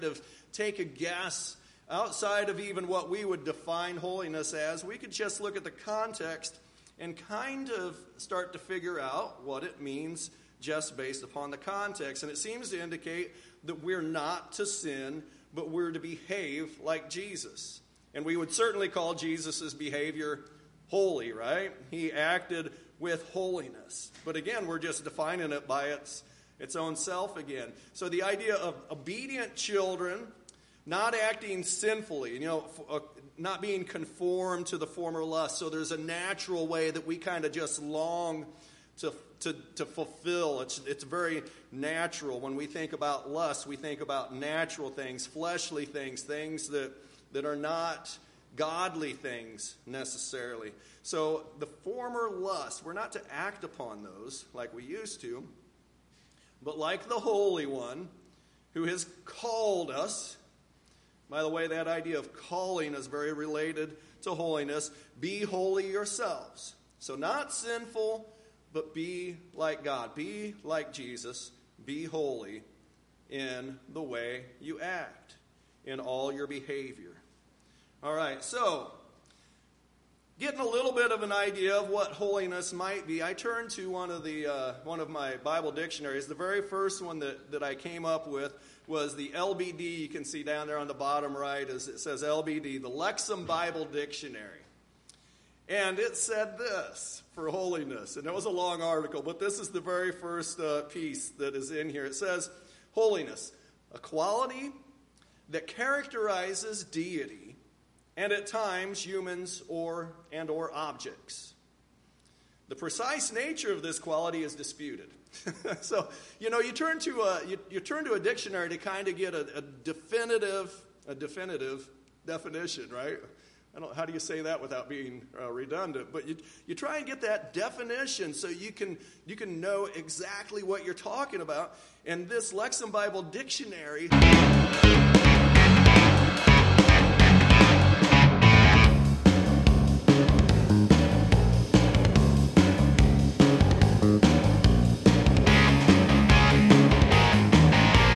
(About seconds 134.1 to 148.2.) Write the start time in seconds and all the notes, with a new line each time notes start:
134.12 C#2 C#3, crash
134.22 E2 E3, kick
134.33 snare, crash
134.42 C#2 C#3
134.53 crash
134.73 crash
134.84 G#2 G#3, kick
134.94 C#2 C#3, crash
135.14 snare, crash
135.25 C#2 C#3, kick
135.35 C#2 C#3, crash
135.55 F#1 F#2, kick, crash
135.65 F#1 F#2
135.76 F#1 F#2, crash
135.86 A1 A2, kick
135.96 snare, crash
136.07 F#1 F#2
136.17 crash
136.37 crash
136.47 C#2 C#3, kick
136.57 F#1 F#2, crash
136.78 snare, crash
136.89 F#1 F#2, kick
136.99 F#1 F#2, crash
137.20 F#1 F#2, kick, crash
137.30 F#1 F#2
137.41 F#1 F#2, crash
137.50 A1 A2, kick
137.61 snare, crash
137.71 F#1 F#2
137.81 crash
138.02 snare
138.13 C#2 C#3
138.22 F#1 F#2, high tom
138.42 A1 A2, mid tom
138.53 mid tom
138.63 F#1 F#2, floor tom
138.73 A1 A2, floor tom
138.84 C#2, kick, open hi-hat
139.05 open hi-hat
139.26 F#2, snare, open hi-hat
139.46 C#2, open hi-hat
139.67 C#2, kick, open hi-hat
139.87 open hi-hat
140.08 C#3, snare, open hi-hat
140.28 C#2, kick, open hi-hat
140.39 kick
140.49 G#1, kick, open hi-hat
140.69 G#2, open hi-hat
140.90 D#2, snare, open hi-hat
141.11 G#1, open hi-hat
141.32 A#1, kick, open hi-hat
141.53 open hi-hat
141.74 A#1, snare, open hi-hat
141.94 A#1, kick, open hi-hat
142.05 kick
142.16 C#2, kick, open hi-hat
142.37 open hi-hat
142.57 F#2, snare, open hi-hat
142.78 C#2, open hi-hat
142.98 C#2, kick, open hi-hat
143.19 open hi-hat
143.40 C#3, snare, open hi-hat
143.60 F#1, kick, open hi-hat
143.71 kick
143.82 G#1, kick, open hi-hat
144.02 G#2, open hi-hat
144.23 D#2, snare, open hi-hat
144.44 G#1, open hi-hat
144.64 A#1, kick, open hi-hat
144.85 open hi-hat
145.06 A#1, snare, open hi-hat
145.26 C2, kick, open hi-hat
145.37 kick
145.47 C#2 C#3 G#3 C#4, kick, open hi-hat
145.67 C#3 G#3, open hi-hat
145.79 snare
145.88 F#2 C#3 G#3, snare, open hi-hat
146.09 C#2 C#3 G#3, open hi-hat
146.29 C#2 C#3 G#3 C#4, kick, open hi-hat
146.50 C#3 G#3, open hi-hat
146.70 C#3 G#3, snare, open hi-hat
146.91 C#2 C#3 G#3, kick, open hi-hat
147.02 kick
147.11 G#1 G#2 D#3 G#3, kick, open hi-hat
147.33 G#2 D#3, open hi-hat
147.52 D#2 G#2 D#3, snare, open hi-hat
147.72 A1 G#2 D#3 G#3, open hi-hat
147.93 A#1 A#2 F3 A#3, kick, open hi-hat